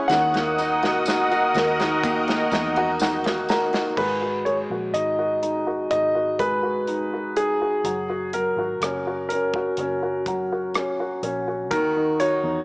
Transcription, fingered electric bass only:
0.09 D#2
1.55 D#2
2.52 E2
3.97 G#1
4.70 A#1
4.93 G#1
5.90 G#1
7.35 C#2
7.84 F#1
8.56 G#1
8.80 F#1
9.78 F#1
11.23 A#1
11.71 D#2
12.43 E2

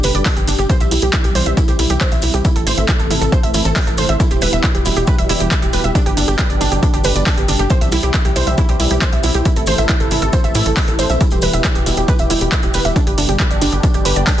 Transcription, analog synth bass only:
0.04 G1
0.15 G1
0.37 G1
0.48 G1
0.59 G1
0.81 C2
0.92 C2
1.02 C2
1.24 C2
1.35 C2
1.46 C2
1.68 C2
1.79 C2
1.90 C2
2.12 C2
2.23 C2
2.34 C2
2.56 A1
2.67 A1
2.78 A1
2.99 A1
3.11 A1
3.21 A1
3.43 A1
3.54 A1
3.65 A1
3.87 A1
3.98 A1
4.09 A1
4.31 E1
4.42 E1
4.53 E1
4.75 E1
4.86 E1
4.97 E1
5.19 E1
5.29 E1
5.40 E1
5.62 E1
5.73 E1
5.84 E1
6.06 G1
6.17 G1
6.28 G1
6.50 G1
6.61 G1
6.72 G1
6.94 G1
7.05 G1
7.16 G1
7.37 G1
7.48 G1
7.59 G1
7.81 C2
7.92 C2
8.03 C2
8.25 C2
8.36 C2
8.47 C2
8.69 C2
8.80 C2
8.91 C2
9.13 C2
9.24 C2
9.35 C2
9.57 A1
9.67 A1
9.78 A1
10.00 A1
10.11 A1
10.22 A1
10.44 A1
10.55 A2
10.66 A1
10.88 A1
10.99 A1
11.10 B1
11.32 E1
11.42 E1
11.53 E1
11.75 E1
11.86 E1
11.97 E1
12.19 E1
12.30 E1
12.41 E1
12.63 E1
12.74 E1
12.85 E1
13.07 G1
13.18 G1
13.29 G1
13.51 G1
13.62 G1
13.72 G1
13.94 G1
14.05 G1
14.16 G1

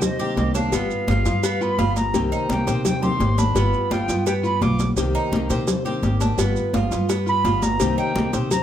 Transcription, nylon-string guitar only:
0.02 muted nylon-string guitar stroke
0.19 D#3 A#3 C4 G4
0.37 D#3 A#3 C4 G4
0.73 G3 B3 F4
1.08 G3 B3 F4
1.25 B3 F4
1.44 muted nylon-string guitar stroke
1.61 B3 F4
1.78 G3 B3 F4
2.14 C3 D#3 A#3 C4 G4
2.49 D#3 A#3 C4 G4
2.67 D#3 A#3 C4 G4
2.85 muted nylon-string guitar stroke
3.02 D#3 A#3 C4 G4
3.20 D#3 A#3 C4 G4
3.55 G3 B3 F4
3.91 G3 B3 F4
4.08 B3 F4
4.26 muted nylon-string guitar stroke
4.43 B3 F4
4.61 G3 B3 F4
4.96 C3 D#3 A#3 C4 G4
5.32 D#3 A#3 C4 G4
5.50 D#3 A#3 C4 G4
5.68 muted nylon-string guitar stroke
5.85 D#3 A#3 C4 G4
6.02 D#3 A#3 C4 G4
6.38 G3 B3 F4
6.73 G3 B3 F4
6.91 B3 F4
7.09 muted nylon-string guitar stroke
7.26 B3 F4
7.44 G3 B3 F4
7.80 C3 D#3 A#3 C4 G4
8.15 D#3 A#3 C4 G4
8.33 D#3 A#3 C4 G4
8.51 muted nylon-string guitar stroke

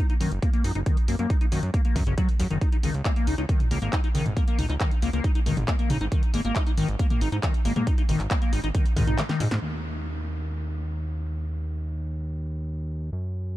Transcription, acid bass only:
0.10 D#4
0.21 D#3
0.42 A#3
0.53 A#3
0.64 D#4
0.75 D#4
0.86 D#3
1.08 A#3
1.19 A#3
1.30 D#4
1.41 D#4
1.52 D#3
1.74 A#3
1.85 A#3
1.96 D#3
2.07 C#3
2.18 F#3
2.40 D#2
2.51 D#3
2.61 D#4
2.72 D#4
2.83 D#3
3.05 A#3
3.16 A#3
3.27 D#4
3.38 D#4
3.49 D#3
3.71 A#3
3.82 A#3
3.93 D#4
4.04 D#4
4.15 D#3
4.37 A#3
4.48 A#3
4.59 D#4
4.70 D#4
4.80 D#3
5.02 A#3
5.13 A#3
5.24 D#4
5.35 D#4
5.46 D#3
5.68 A#3
5.79 A#3
5.90 D#4
6.01 D#4
6.12 D#3
6.34 A#3
6.45 A#3
6.67 D#4
6.78 D#3
6.99 A#3
7.10 A#3
7.21 D#4
7.32 D#4
7.43 D#3
7.65 A#3
7.76 A#3
7.87 D#4
7.98 D#4
8.09 D#3
8.31 A#3
8.42 A#3
8.53 D#4
8.64 D#4
8.74 D#3
8.96 D#3
9.07 D#4
9.18 D#3
9.29 D#3
9.40 A#2
9.51 A#2

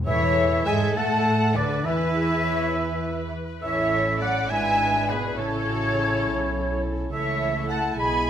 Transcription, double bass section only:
0.06 E2
0.67 G#2
0.97 A2
1.56 D2
1.85 E2
3.62 A1
4.50 G#1
5.37 A1
6.25 B1
7.12 C#2
7.99 B1

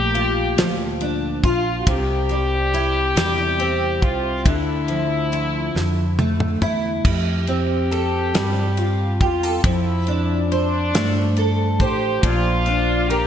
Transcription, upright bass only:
Already playing: A#1
0.57 D2
1.44 A#1
1.87 C2
3.16 E2
4.02 C2
4.46 D2
5.75 F2
6.62 E2
7.05 F2
8.34 G2
9.21 E2
9.64 F2
10.94 G2
11.80 A1
12.23 A#1

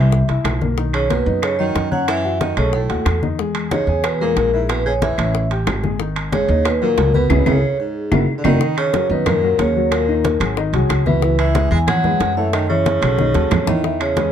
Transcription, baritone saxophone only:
Already playing: E3
0.94 C#3
1.10 B2
1.42 C#3
1.59 D#3
1.91 F#3
2.08 E3
2.41 D#3
2.57 C#3
2.74 A2
3.72 C#3
4.05 B2
4.21 A#2
4.54 G#2
4.70 B2
4.86 C#3
5.02 E3
6.33 C#3
6.65 B2
6.82 A#2
7.15 B2
7.47 C#3
7.80 G#2
8.38 D3
8.44 D#3
8.77 C#3
9.10 B2
9.26 A#2
9.59 C#3
9.93 A#2
11.06 B2
11.38 E3
11.71 G#3
11.87 F#3
12.37 E3
12.53 D#3
12.69 C#3
13.68 D#3
14.01 C#3

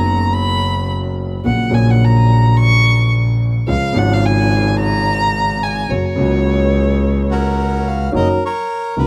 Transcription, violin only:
Already playing: A#5
0.33 B5
1.45 F#5
1.74 G#5
1.90 F#5
2.05 A#5
2.60 C#6
3.68 F5
3.98 F#5
4.13 F5
4.25 G#5
4.79 A#5
5.63 G#5
5.90 C#5

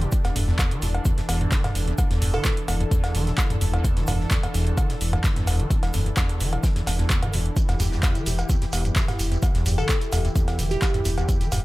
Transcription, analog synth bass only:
0.25 E1
0.36 E1
0.82 E1
1.29 E1
1.75 E1
2.11 E1
2.22 E1
2.68 E1
3.15 E1
3.61 E1
3.97 E1
4.08 E1
4.54 E1
5.01 E1
5.47 E1
5.83 E1
5.94 E1
6.40 E1
6.87 E1
7.33 E1
7.69 E1
7.80 E1
8.26 E1
8.73 E1
9.19 E1
9.55 E1
9.66 E1
10.12 E1
10.59 E1
11.06 E1
11.41 E1
11.52 E1

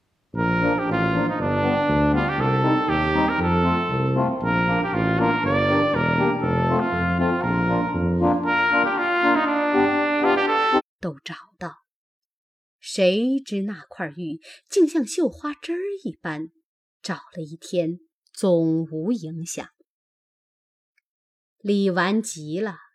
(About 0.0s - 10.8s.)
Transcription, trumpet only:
0.37 A#4
0.79 G4
0.92 F4
1.30 D#4
1.41 D4
2.15 F4
2.29 G4
2.40 A4
2.89 G4
3.29 A#4
3.42 A4
4.43 A#4
4.84 G4
4.94 F4
5.20 A#4
5.46 D5
5.95 A#4
6.42 A4
6.80 F4
7.20 F4
7.42 A#4
8.46 A#4
8.85 G4
8.98 F4
9.36 D#4
9.47 D4
10.25 F4
10.37 G4
10.48 A4

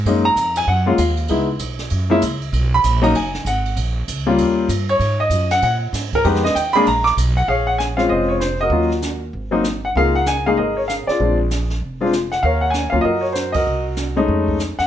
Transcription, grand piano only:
0.06 G#3 A#3 C#4 D#4
0.25 A#5
0.57 G#5
0.68 F#5
0.86 G#3 A#3 C#4 F4
0.99 F5
1.29 G#3 B3 D#4 E4
2.10 G#3 A#3 C#4 E4
2.74 B5
3.02 F#3 A#3 C#4 D#4 A#5
3.16 G#5
3.47 F#5
4.26 G3 A#3 C#4 F4
4.89 C#5
5.20 D#5
5.51 F#5
5.63 F#5
6.15 A#4
6.24 G#3 B3 D#4 G4 B4
6.44 D#5
6.55 G5
6.73 G#3 A#3 D4 G#4 B5
6.88 A#5
7.04 D6
7.37 F#5
7.48 G#4 C#5 F5
7.67 F#5
7.78 G#5
7.97 G#3 C4 C#4 F4 F5
8.09 G#4 C5 D#5
8.29 C#5
8.40 C5
8.61 F#4 A#4 D#5
8.71 F#3 A#3 C#4 F4
9.51 F#3 A#3 C4 D#4
9.85 F#5
9.96 G#3 A#3 D#4 F4 G#4 A#4 F5
10.15 F#5
10.27 G#5
10.46 G#3 A#3 D#4 G#4 F5
10.57 G#4 A#4 D#5
10.77 C#5
10.88 F5
11.07 F4 G#4 D5
11.20 G#3 C4 D4 F4
12.01 G#3 C4 D4 F4
12.32 F#5
12.43 A#4 C#5 F5
12.61 F#5
12.70 G#5
12.90 F#3 A#3 C#4 F4 F5
13.01 F#4 A#4 D#5
13.21 C#5
13.32 C5
13.52 F#4 A#4 D#5
14.16 G#3 A3 C#4 D#4
14.79 F#5

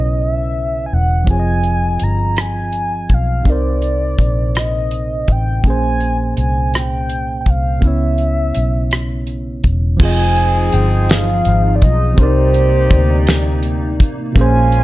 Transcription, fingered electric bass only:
Already playing: B1
0.93 E1
1.28 F1
2.02 G1
3.11 B1
3.46 C2
4.20 A#1
5.29 A1
5.65 A#1
6.38 C2
7.47 C2
7.83 C#2
8.57 B1
9.65 E1
10.00 F1
10.74 G1
11.47 G#1
11.83 B1
12.19 C2
12.92 D2
14.01 A1
14.37 A#1

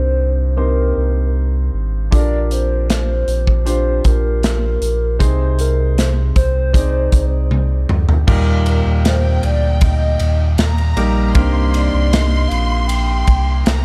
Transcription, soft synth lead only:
Already playing: C5
0.57 A#4
2.14 D5
2.52 C5
2.92 C5
3.68 C5
4.07 A#4
4.44 A#4
5.20 C5
5.60 A#4
5.98 C5
6.36 C5
8.67 A#4
9.07 C5
9.45 D5
9.83 D#5
11.75 D5
12.12 D#5
12.48 F5
12.88 G5

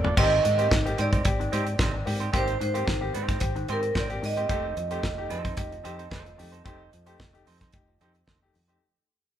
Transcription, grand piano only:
0.17 A#3 C4 G4
0.44 G#2 D#3
0.58 A#3 C4 G4
0.71 G#2 D#3
0.85 A#3 C4 G4
0.98 C4 G4
1.25 C4 G4
1.40 G#2 D#3
1.52 C4 G4
1.79 C4 G4
1.94 G#2 D#3
2.06 A#3 C4 G4
2.33 A#3 C4 G4
2.60 G#2 D#3
2.74 A#3 C4 G4
2.86 G#2 D#3
3.01 A#3 C4 G4
3.40 C4 G4
3.55 G#2 D#3
3.68 C4 G4
4.09 A#3 C4 G4
4.22 G#2 D#3
4.37 A#3 C4 G4
4.49 A3 D#4 G4
4.77 F3
4.91 A3 D#4 G4
5.03 F3
5.18 A3 D#4 G4
5.31 D#4 G4
5.57 D#4 G4
5.72 F3
5.84 D#4 G4
6.11 D#4 G4
6.26 F3
6.38 A3 D#4 G4
6.65 A3 D#4 G4
6.92 F3
7.06 A3 D#4 G4
7.19 F3
7.33 A3 D#4 G4
7.46 D#4 G4
7.73 D#4 G4
7.88 F3
8.01 D#4 G4
8.42 A3 D#4 G4
8.55 F3
8.68 A3 D#4 G4

